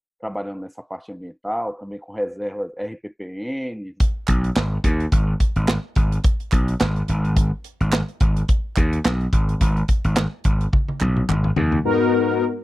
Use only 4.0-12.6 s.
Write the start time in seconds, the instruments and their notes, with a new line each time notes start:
4.00 kick, closed hi-hat
4.28 slap bass B1, kick, clap, closed hi-hat
4.44 closed hi-hat
4.56 slap bass G#1, snare, clap
4.84 slap bass D#2, kick, closed hi-hat
5.00 closed hi-hat
5.12 slap bass G#1, kick, closed hi-hat
5.40 kick, closed hi-hat
5.56 slap bass G#1, closed hi-hat
5.68 snare, clap
5.95 slap bass G#1, kick, closed hi-hat
6.12 closed hi-hat
6.24 kick, closed hi-hat
6.40 closed hi-hat
6.52 slap bass B1, kick, clap, closed hi-hat
6.68 closed hi-hat
6.80 slap bass G#1, snare, clap
6.96 closed hi-hat
7.08 slap bass G#1, closed hi-hat
7.25 closed hi-hat
7.36 kick, closed hi-hat
7.64 closed hi-hat
7.81 slap bass G#1, closed hi-hat
7.92 snare, clap
8.08 closed hi-hat
8.20 slap bass G#1, kick, closed hi-hat
8.37 closed hi-hat
8.48 kick, closed hi-hat
8.76 slap bass D#2, kick, clap, closed hi-hat
8.93 closed hi-hat
9.05 slap bass B1, snare, clap
9.21 closed hi-hat
9.33 slap bass G#1, kick, closed hi-hat
9.49 closed hi-hat
9.61 slap bass G#1, kick, closed hi-hat
9.77 closed hi-hat
9.88 kick, closed hi-hat
10.04 slap bass G#1, closed hi-hat
10.16 snare, clap
10.44 slap bass G#1, kick, closed hi-hat
10.61 closed hi-hat
10.73 kick, high tom
10.88 high tom
11.00 slap bass B1, clap, mid tom
11.17 mid tom
11.29 slap bass G#1, clap, mid tom
11.44 mid tom
11.56 slap bass D#2, floor tom
11.72 floor tom
11.85 analog polysynth G#2 B3 D#4 F#4 A#4